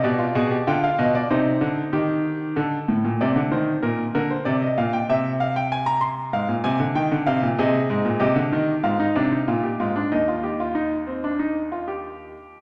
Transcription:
<<
  \new Staff \with { instrumentName = "Grand piano" } { \time 4/4 \key c \minor \tempo 4 = 95 << { d''4 g''16 f''16 ees''16 d''16 c''2 | a'4 d''8 c''8 bes'8 bes'16 c''16 d''16 ees''16 f''16 g''16 | e''8 f''16 g''16 aes''16 bes''16 c'''8 f''8 aes''8 g''8 f''8 | \key ees \major ees''4 ees''4 f''2 |
ees''2.~ ees''8 r8 | } \\ { g'16 f'16 aes'16 g'16 f'4 ees'4 g'4 | r1 | r1 | aes'4 g'4 f'16 ees'16 d'16 ees'16 f'16 g'16 f'16 d'16 |
ees'16 f'16 g'16 f'16 ees'8 c'16 d'16 ees'8 f'16 g'4~ g'16 | } >> }
  \new Staff \with { instrumentName = "Grand piano" } { \clef bass \time 4/4 \key c \minor b,8 b,8 d8 b,8 c8 d8 ees4 | d8 a,16 bes,16 c16 d16 ees8 bes,8 d8 c8 bes,8 | c2 aes,16 bes,16 c16 d16 ees16 d16 c16 bes,16 | \key ees \major c8 aes,16 bes,16 c16 d16 ees8 aes,8 c8 bes,8 aes,8 |
ees,2.~ ees,8 r8 | }
>>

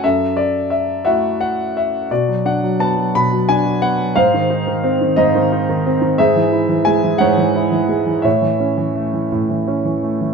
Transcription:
<<
  \new Staff \with { instrumentName = "Grand piano" } { \time 6/8 \key b \dorian \tempo 4. = 58 << { e''8 d''8 e''8 <e'' fis''>8 fis''8 e''8 | d''8 fis''8 a''8 b''8 gis''8 fis''8 | eis''4. dis''4 r8 | e''4 gis''8 fis''4. |
e''4. r4. | } \\ { a'4. r4. | fis'4. r4. | bis'4. r4. | gis'4. cis''4. |
cis''4. r4. | } >> }
  \new Staff \with { instrumentName = "Grand piano" } { \clef bass \time 6/8 \key b \dorian fis,4. <a e' fis'>4. | b,16 fis16 d'16 fis16 b16 fis16 b,16 fis16 d'16 fis16 b16 fis16 | gis,16 dis16 dis'16 dis16 bis16 dis16 gis,16 dis16 dis'16 dis16 bis16 dis16 | gis,16 e16 e'16 e16 gis16 e16 gis,16 e16 e'16 e16 gis16 e16 |
a,16 e16 cis'16 e16 a16 e16 a,16 e16 cis'16 e16 a16 e16 | }
>>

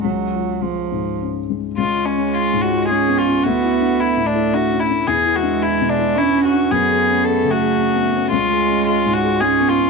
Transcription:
<<
  \new Staff \with { instrumentName = "Violin" } { \time 3/4 \key cis \phrygian \tempo 4 = 110 r2. | eis'8 cis'8 eis'8 fis'8 gis'8 eis'8 | fis'4 e'8 d'8 fis'8 e'8 | gis'8 fis'8 e'8 d'8 e'8 fis'8 |
gis'4 a'8 fis'4. | eis'4 eis'8 fis'8 gis'8 eis'8 | }
  \new Staff \with { instrumentName = "Harmonium" } { \time 3/4 \key cis \phrygian << { r2. | cis''2. | e''2.~ | e''2. |
cis''2.~ | cis''2. | } \\ { r2. | eis'2. | e'2.~ | e'2. |
gis'2. | eis'2. | } >> }
  \new Staff \with { instrumentName = "Harmonium" } { \time 3/4 \key cis \phrygian r2. | gis2. | a2. | b2. |
a2. | gis2. | }
  \new Staff \with { instrumentName = "Felt piano" } { \time 3/4 \key cis \phrygian <cis, gis>8 eis'8 gis8 gis,8 cis'8 gis8 | \tuplet 3/2 { cis,8 eis'8 cis'8 eis'8 gis,8 eis'8 cis'8 b8 cis'8 } | \tuplet 3/2 { d,8 e'8 d'8 e'8 a,8 e'8 d'8 cis'8 d'8 } | \tuplet 3/2 { e,8 e'8 d'8 e'8 b,8 e'8 d'8 cis'8 d'8 } |
\tuplet 3/2 { fis,8 gis'8 cis'8 gis'8 cis8 gis'8 cis'8 b8 cis'8 } | \tuplet 3/2 { cis,8 gis'8 cis'8 gis'8 gis,8 gis'8 cis'8 b8 cis'8 } | }
  \new Staff \with { instrumentName = "Cello" } { \time 3/4 \key cis \phrygian fis4 eis4 r4 | r8 gis4. cis'4 | b4. a4 r8 | r8 gis4. cis'4 |
b4. a4 r8 | gis2 cis'4 | }
>>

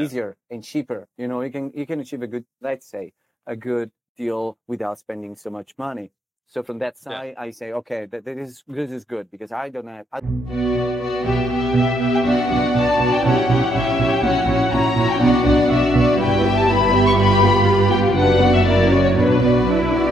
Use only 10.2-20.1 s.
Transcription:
<<
  \new Staff \with { instrumentName = "Violin section" } { \time 2/4 \key b \minor \tempo 4 = 121 << { r2 | r4 e''8. g''16 | fis''4 a''8. g''16 | fis''4 e''8. g''16 |
fis''4 ais''8. g''16 | fis''4 e''8 r8 | g''8. a''16 b''8. cis'''16 | b''4. g''8 |
fis''8. e''16 d''8. cis''16 | b'4. r8 | } \\ { r8 d''4 d''8 | e''8 e''8 r8 e''8 | r2 | r2 |
r2 | r2 | r2 | r2 |
r2 | r2 | } >> }
  \new Staff \with { instrumentName = "Violin section" } { \time 2/4 \key b \minor r8 fis'4 fis'8 | g'8 g'4 g'8 | <fis' d''>8 <fis' d''>8 <fis' d''>8 <fis' d''>8 | <g' cis''>8 <g' cis''>8 <g' cis''>8 <g' cis''>8 |
<fis' cis''>8 <fis' cis''>8 <fis' cis''>8 <fis' cis''>8 | <fis' d''>8 <fis' d''>8 <fis' d''>8 <fis' d''>8 | <e' b'>8 <g' e''>8 <e' b'>8 <g' e''>8 | <g' b'>8 <f' g'>8 <g' b'>8 <f' g'>8 |
<d' b'>8 <fis' d''>8 <e' ais'>8 <fis' cis''>8 | <d' b'>8 <fis' d''>8 <d' b'>8 <fis' d''>8 | }
  \new Staff \with { instrumentName = "Viola section" } { \time 2/4 \key b \minor r8 b4 b8 | b8 b4 b8 | <b d'>8 <b d'>8 <b d'>8 <b d'>8 | <cis' e'>8 <cis' e'>8 <cis' e'>8 <cis' e'>8 |
<cis' e'>8 <cis' e'>8 <cis' e'>8 <cis' e'>8 | <b d'>8 <b d'>8 <b d'>8 <b d'>8 | <g e'>8 <b g'>8 <g e'>8 <b g'>8 | <g f'>8 <b g'>8 <g f'>8 <b g'>8 |
<fis d'>8 b8 <ais e'>8 <cis' fis'>8 | <fis d'>8 b8 <fis d'>8 b8 | }
  \new Staff \with { instrumentName = "Cello section" } { \clef bass \time 2/4 \key b \minor b,4 b,4 | b,4 b,4 | b,8 b,8 b,8 b,8 | b,8 b,8 b,8 b,8 |
ais,8 ais,8 ais,8 ais,8 | b,8 b,8 b,8 b,8 | g,2~ | g,2 |
fis,2 | b,4 e'8. g'16 | }
  \new Staff \with { instrumentName = "Double bass section" } { \clef bass \time 2/4 \key b \minor b,,4 r4 | b,,4 r4 | b,,8 b,,8 b,,8 b,,8 | b,,8 b,,8 b,,8 b,,8 |
ais,,8 ais,,8 ais,,8 ais,,8 | b,,8 b,,8 b,,8 b,,8 | g,,2~ | g,,2 |
fis,,2 | b,,4. r8 | }
>>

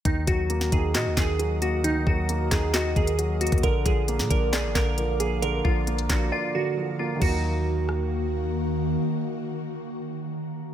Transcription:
<<
  \new Staff \with { instrumentName = "Ambient pad" } { \time 4/4 \key ees \minor \tempo 4 = 134 << { <ges'' ees'''>1~ | <ges'' ees'''>1 | <f'' d'''>1~ | <f'' d'''>1 |
<ees bes ges'>1~ | <ees bes ges'>1 | } \\ { bes'1~ | bes'1~ | bes'1~ | bes'1 |
r1 | r1 | } >> }
  \new Staff \with { instrumentName = "Synth keys" } { \time 4/4 \key ees \minor ees'8 ges'4 aes'8 ges'8 aes'4 ges'8 | ees'8 ges'4 aes'8 ges'8 aes'4 ges'8 | bes'8 aes'4 bes'8 aes'8 bes'4 aes'8 | bes'8 f'4 ges'8 f'8 ges'4 f'8 |
ges'2. r4 | r1 | }
  \new Staff \with { instrumentName = "Felt piano" } { \clef bass \time 4/4 \key ees \minor ees8 ges8 bes8 ees'8 ees''8 ees8 ges8 bes8 | ees8 ges8 bes8 ees'8 ees''8 ees8 ges8 bes8 | d8 f8 bes8 d'8 d''8 d8 f8 bes8 | d8 f8 bes8 d'8 d''8 d8 f8 bes8 |
<ees ges bes ees'>1~ | <ees ges bes ees'>1 | }
  \new Staff \with { instrumentName = "808-style bass" } { \clef bass \time 4/4 \key ees \minor ees,8 ees,4 ees,8 bes,16 ees,16 ees,4. | d,8 ees,4 ees,4 ees,4~ ees,16 ees,16 | bes,,8 bes,,8. bes,16 bes,,8. aes,,16 bes,,4.~ | bes,,8 bes,,4 bes,,8 r2 |
ees,1 | r1 | }
  \new DrumStaff \with { instrumentName = "Drums" } \drummode { \time 4/4 <hh bd>8 <hh bd>8 hh16 sn16 <hh bd>8 <hc hh sn>8 <hc hh bd sn>8 hh8 hh8 | hh8 bd8 hh8 <hc hh bd sn>8 <hc hh sn>8 <hh bd>16 hh16 hh8 <hh hho>32 hh32 <hh bd>32 hh32 | <hh bd>8 <hh bd>8 hh16 sn16 <hh bd>8 <hc hh sn>8 <hc hh bd sn>8 hh8 hh8 | hh8 bd8 hh16 hh16 <hc hh bd sn>8 r4 r4 |
<cymc bd>4 r8 ss8 r4 r4 | r4 r4 r4 r4 | }
>>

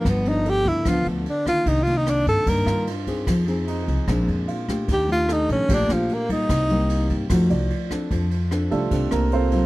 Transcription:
<<
  \new Staff \with { instrumentName = "Grand piano" } { \time 4/4 \key c \dorian \tempo 4 = 149 r4 a'4~ a'16 r4. r16 | r2 r8 f'4~ f'16 r16 | r4 ees'16 aes'4~ aes'16 r8 f'4~ | f'16 r8. a'4~ a'16 r4. r16 |
r2 r8 d''4~ d''16 r16 | \key f \major r4. <f' a'>4 <bes bes'>8 <c' f' a' c''>4 | }
  \new Staff \with { instrumentName = "Grand piano" } { \time 4/4 \key c \dorian r1 | r1 | r1 | r1 |
r1 | \key f \major r4. <g a d'>8 r2 | }
  \new Staff \with { instrumentName = "Tenor saxophone" } { \time 4/4 \key c \dorian b8 ees'8 g'8 e'8 f'8 a8 d'8 f'8 | \tuplet 3/2 { ees'8 f'8 ees'8 } d'8 a'8 bes'4 r4 | r1 | g'8 f'8 ees'8 des'8 d'8 f8 bes8 ees'8~ |
ees'2 r2 | \key f \major r1 | }
  \new Staff \with { instrumentName = "Nylon-string guitar" } { \time 4/4 \key c \dorian << { <f ces' d'>8 <f b d'>4. <f b d'>4 r8 <ees bes d'>8~ | <ees bes d'>8 <ees bes d'>4. <ees bes d'>4 r8 <c' ees' aes'>8~ | <c' ees' aes'>8 <c' ees' aes'>4. <aes c' d'>4. <a d' g'>8~ | <a d' g'>8 <a d' g'>4. <a d' g'>4. <g bes ees'>8~ |
<g bes ees'>8 <g bes ees'>4. <a ees' ges'>4 r8 <c' d' a'>8~ | \key f \major <c' d' a'>8 r8 <c' d' a'>8 r8 <c' d' a'>4 r8 <ges c' f'>8 | } \\ { g,2 d2 | c2 g,2 | f2 bes,2 | ees2 bes,2 |
c2 f2 | f2 c2 | } >> }
  \new Staff \with { instrumentName = "Upright bass" } { \clef bass \time 4/4 \key c \dorian g,,4. d,16 r16 d,8 d,8 r4 | c,4. g,16 r16 g,8 g,8 r4 | f,4. c,16 r16 bes,,8 f,8 r4 | ees,4. bes,,16 r16 bes,,8 bes,,8 r4 |
c,4. g,16 r16 f,8 c,8 r4 | \key f \major f,4. c,8 c,8 c,4. | }
  \new DrumStaff \with { instrumentName = "Drums" } \drummode { \time 4/4 <bd cymr ss>8 cymr8 cymr8 <bd cymr>8 <bd cymr ss>8 cymr8 cymr8 <bd cymr ss>8 | <bd cymr>8 cymr8 <cymr ss>8 <bd cymr>8 <bd cymr>8 <cymr ss>8 cymr8 <bd cymr>8 | <bd cymr ss>8 cymr8 cymr8 <bd cymr>8 <bd cymr ss>8 cymr8 cymr8 <bd cymr ss>8 | <bd cymr>8 cymr8 <cymr ss>8 <bd cymr>8 <bd cymr>8 <cymr ss>8 cymr8 <bd cymr>8 |
<bd cymr ss>8 cymr8 cymr8 <bd cymr>8 <bd cymr ss>8 cymr8 cymr8 <bd cymr ss>8 | <bd cymr>8 cymr8 <cymr ss>8 <bd cymr>8 <bd cymr>8 <cymr ss>8 cymr8 <bd cymr>8 | }
>>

